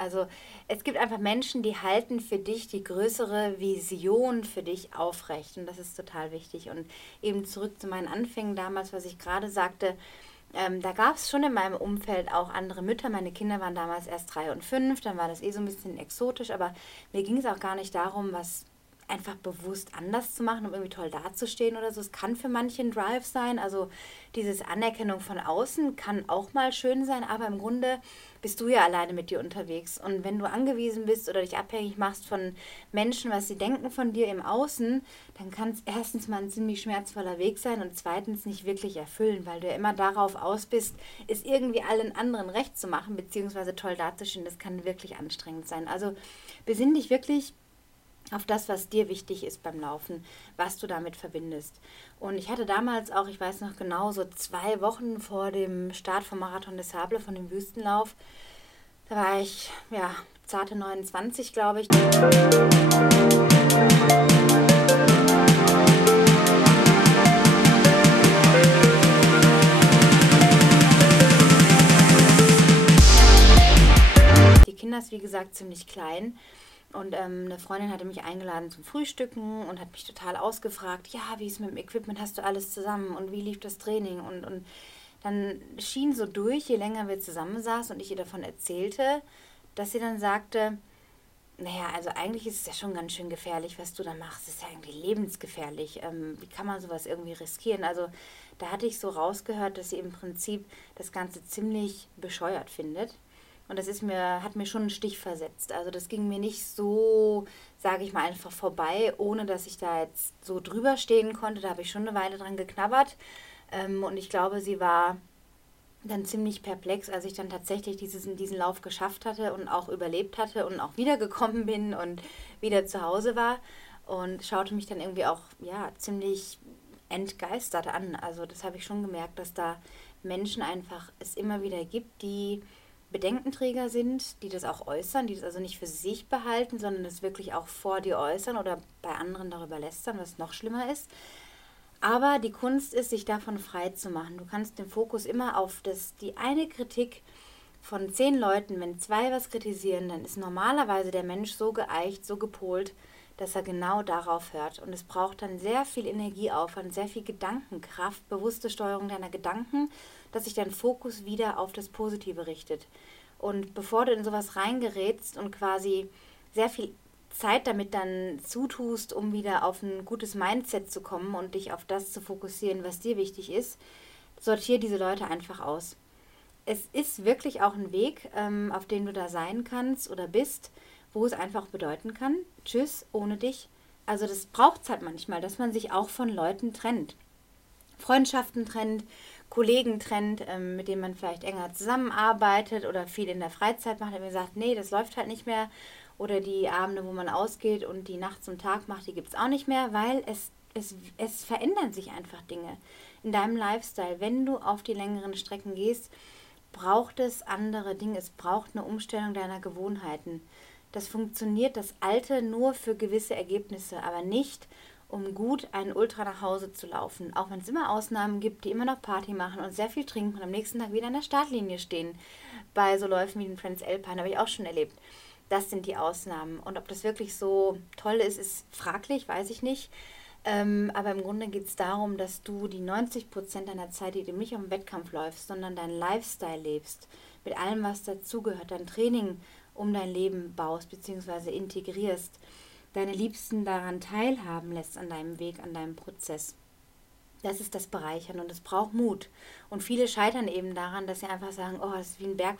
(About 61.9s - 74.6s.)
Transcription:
Already playing: A#3 G4 D5 F5, riser
61.91 D#3 A#3 D#4 F4 G4 D5, snare, closed hi-hat
62.12 A#3 D#4 F4 G4 D#5, closed hi-hat
62.22 A#3 D#4 F4 G4 C5 F5
62.32 snare, closed hi-hat
62.42 A#3 D#4 F4 G4 D5
62.50 D#3 D#4 F4 G4 A#4, closed hi-hat
62.54 D5
62.72 snare, closed hi-hat
62.91 A#3 D#4 F4 G4 F5, closed hi-hat
63.01 A#4
63.11 A#3 D#4 F4 G4 D5, snare, closed hi-hat
63.31 closed hi-hat
63.48 D3 A#3 D4 F4 A4 D5, snare, closed hi-hat
63.52 C5
63.70 A#3 D4 F4 A4 F5, closed hi-hat
63.80 A#3 D4 F4 A4 G5
63.90 snare, closed hi-hat
64.00 A#3 D4 F4 A4 D5
64.08 D3 D4 F4 A4 F5, closed hi-hat
64.12 C5
64.29 snare, closed hi-hat
64.49 A#3 D4 F4 A4 G5, closed hi-hat
64.69 A#3 D4 F4 A4 D5, snare, closed hi-hat
64.88 C5, closed hi-hat
64.99 C5
65.06 F3 A3 C4 D#4 F4 G4 A4 C5 D#5, snare, closed hi-hat
65.10 A4
65.18 A4
65.28 C4 F4 G4 A4 F5, closed hi-hat
65.38 C4 F4 G4 A4 G5
65.48 snare, closed hi-hat
65.58 C4 F4 G4 A4 D#5
65.65 F3 C4 D#4 G4, closed hi-hat
65.70 A4
65.87 snare, closed hi-hat
66.07 C4 F4 G4 A4 G5, closed hi-hat
66.27 C4 F4 G4 A4 D#5, snare, closed hi-hat
66.47 closed hi-hat
66.64 G3 A#3 D4 F4 G4 A4 D5 A5, snare, closed hi-hat
66.68 A#4
66.86 A#3 F4 G4 A4 F5, snare, closed hi-hat
66.96 A#3 F4 G4 A4 G5
67.06 snare, closed hi-hat
67.16 A#3 F4 G4 A4 D5
67.23 G3 A#3 D4 F4 A4 F5, snare, closed hi-hat
67.45 snare, closed hi-hat
67.65 A#3 F4 G4 A4 G5, snare, closed hi-hat
67.84 A#3 F4 G4 A4 D5, snare, closed hi-hat
68.04 snare, closed hi-hat
68.22 D#3 A#3 D#4 F4 G4 D5, snare, closed hi-hat
68.44 A#3 D#4 F4 G4 D#5, snare, closed hi-hat
68.54 A#3 D#4 F4 G4 C5 F5
68.64 snare, closed hi-hat
68.74 A#3 D#4 F4 G4 D5
68.81 D#3 D#4 F4 G4 A#4, snare, closed hi-hat
68.85 D5
69.03 snare, closed hi-hat
69.23 A#3 D#4 F4 G4 F5, snare, closed hi-hat
69.33 A#4
69.42 A#3 D#4 F4 G4 D5, snare, closed hi-hat
69.62 snare, closed hi-hat
69.80 D3 A#3 D4 F4 A4 D5, snare, closed hi-hat
69.84 C5
69.92 snare
70.02 A#3 D4 F4 A4 F5, snare, closed hi-hat
70.12 A#3 D4 F4 A4 G5, snare
70.21 snare, closed hi-hat
70.32 A#3 D4 F4 A4 D5, snare
70.39 D3 D4 F4 A4 F5, snare, closed hi-hat
70.43 C5
70.51 snare
70.61 snare, closed hi-hat
70.71 snare
70.81 A#3 D4 F4 A4 G5, snare, closed hi-hat
70.91 snare
71.00 A#3 D4 F4 A4 D5, snare, closed hi-hat
71.11 snare
71.20 C5, snare, closed hi-hat
71.30 C5, snare
71.38 F3 G3 C4 D#4 F4 G4 A4 C5 D#5, snare, closed hi-hat
71.50 A4, snare
71.60 C4 F4 G4 A4 F5, snare, closed hi-hat
71.70 C4 F4 G4 A4 G5, snare
71.79 snare, closed hi-hat
71.89 C4 F4 G4 A4 D#5, snare
71.97 F3 C4 D#4 G4 A4, snare, closed hi-hat
72.09 snare
72.19 snare, closed hi-hat
72.29 snare
72.38 A4, snare, closed hi-hat
72.49 snare
72.58 snare
72.69 snare
72.88 snare
72.98 G1 A#3 F4 G4 A4 D5, kick, closed hi-hat, crash, downlifter
73.17 G1 A#3 F4 G4 A4 F5, closed hi-hat
73.28 G1 A#3 F4 G4 A4 G5
73.37 closed hi-hat
73.47 G1 A#3 F4 G4 A4 D5
73.57 F5, kick, closed hi-hat
73.77 snare, closed hi-hat
73.96 kick, closed hi-hat
74.16 G1 A#3 F4 G4 A4 D5 F5, kick, closed hi-hat
74.26 G2 A#3 F4 G4 A4 D5
74.36 G2 A#3 F4 G4 A4 D5, closed hi-hat
74.56 D#1 A#3 D#4 F4 G4 D5, kick, closed hi-hat

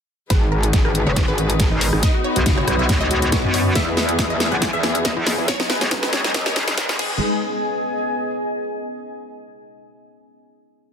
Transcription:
0.30 G#1 G#3 B3 D#4 B4, kick, snare, closed hi-hat, riser
0.39 D#4 G#4
0.52 A#4 D#5
0.63 D#4, closed hi-hat
0.73 G#1 D#4, kick, snare, closed hi-hat
0.84 A#4 B5, cross-stick
0.95 D#4, closed hi-hat
1.06 F#1 C#5
1.16 D#4, kick, snare, closed hi-hat
1.28 G#1 B4
1.38 D#4, closed hi-hat
1.50 D#4, closed hi-hat
1.60 A#4, kick, snare, closed hi-hat
1.71 G#1 D#4
1.81 A#4, open hi-hat
1.93 G#1 D#4, cross-stick
2.03 B3 F#4 D#5, kick, snare, closed hi-hat
2.13 F#4
2.24 C#5
2.36 B1 F#4, closed hi-hat
2.46 F#1 F#4, kick, snare, closed hi-hat
2.57 C#5, cross-stick
2.67 B1 F#4, cross-stick, closed hi-hat
2.79 E5
2.89 C#2 F#4, kick, snare, closed hi-hat
3.01 D#5
3.11 F#4, closed hi-hat
3.22 F#4, closed hi-hat
3.32 B1 C#5, kick, snare, closed hi-hat
3.44 F#2 F#4
3.54 C#5, open hi-hat
3.66 F#4
3.75 E2 E3 G#4 E5, kick, snare, closed hi-hat
3.84 E4 E5
3.88 G#4
3.97 D#5, snare
4.09 E4, closed hi-hat
4.19 E2 E4, kick, snare, closed hi-hat
4.30 D#5
4.37 E4 G#5, snare, closed hi-hat
4.52 B1 F#5
4.62 E4, kick, snare, closed hi-hat
4.73 E2 E5
4.83 E4, snare, closed hi-hat
4.95 E4, closed hi-hat
5.05 D#5, kick, snare, closed hi-hat
5.16 E2 E4
5.26 D#5, snare, open hi-hat
5.38 E2 E4
5.48 C#3 G#3 C#4 D#4 C#5, kick, snare, closed hi-hat
5.60 C#4, snare
5.70 B4, snare
5.81 C#2 C#4 D#5, snare, closed hi-hat
5.91 B1 C#4, kick, snare, closed hi-hat
6.03 B4, snare
6.13 C#2 C#4, snare, closed hi-hat
6.24 D#5, snare
6.34 D#2 C#4, kick, snare, closed hi-hat
6.46 C#5, snare
6.56 G#1 C#4, snare, closed hi-hat
6.68 C#4, snare, closed hi-hat
6.78 D#2 A#4, kick, snare, closed hi-hat
6.89 C#4, snare
6.99 G#1 G#3 B3 D#4 G#4 B4, kick, crash
7.06 G#4
7.35 D#5
7.40 G#5

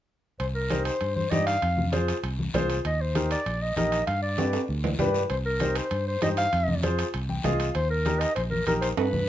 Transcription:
0.40 C2 C5, high conga, high timbale, long guiro
0.55 A#4
0.70 D#4 G4 C5, high conga, high timbale, short guiro
0.85 C5, high timbale, short guiro
1.01 G2, high conga, high timbale, long guiro
1.16 C5, high conga
1.31 G2 D#4 G4 D5 D#5, high conga, high timbale, low timbale, short guiro
1.46 F5, high timbale, short guiro
1.62 F2, high conga, high timbale, long guiro
1.78 high conga, low conga
1.92 F4 G#4 C5, high conga, high timbale, short guiro
2.08 high timbale, short guiro
2.23 C2, high conga, high timbale, long guiro
2.39 high conga
2.54 C2 F4 G#4 C5, high conga, low conga, high timbale, low timbale, short guiro
2.70 high timbale, short guiro
2.85 D#2 D#5, high conga, high timbale, long guiro
3.01 C5
3.15 D#4 G4 A#4, high conga, high timbale, short guiro
3.31 D5, high timbale, short guiro
3.46 A#1, high conga, high timbale, long guiro
3.62 D#5
3.76 A#1 D#4 G4 A#4 D#5, high conga, high timbale, short guiro
3.92 high timbale, short guiro
4.07 G2 F5, high conga, high timbale, long guiro
4.22 D5
4.38 D4 G4 B4, high conga, high timbale, short guiro
4.53 high timbale, short guiro
4.68 D2, high conga, long guiro
4.84 high conga, low timbale
4.99 G2 D4 G4 B4, high conga, low conga, low timbale, short guiro
5.14 low timbale, short guiro
5.30 C2 C5, high conga, high timbale, long guiro
5.45 A#4
5.60 D#4 G4 C5, high conga, high timbale, short guiro
5.75 C5, high timbale, short guiro
5.91 G2, high conga, high timbale, long guiro
6.07 C5
6.21 G2 D#4 G4 C5 D#5, high conga, high timbale, low timbale, short guiro
6.37 F5, high timbale, short guiro
6.53 F2, high conga, high timbale, long guiro
6.68 high conga, low conga
6.83 F4 G#4 C5, high conga, high timbale, short guiro
6.98 high timbale, short guiro
7.14 C2, high conga, high timbale, long guiro
7.29 G5, high conga
7.44 C2 F4 G#4 D#5 F5, high conga, low conga, high timbale, low timbale, short guiro
7.60 high timbale, short guiro
7.75 D#2 C5, high conga, high timbale, long guiro
7.90 A#4
8.05 D#4 G4 A#4, high conga, high timbale, short guiro
8.20 D#5, high timbale, short guiro
8.35 A#1 C5, high conga, high timbale, long guiro
8.50 A#4, high conga
8.66 A#1 D#4 G4 A#4, high conga, high timbale, short guiro
8.81 C5, high timbale, short guiro
8.97 G2 B4, high conga, high timbale, long guiro
9.13 high conga, low conga

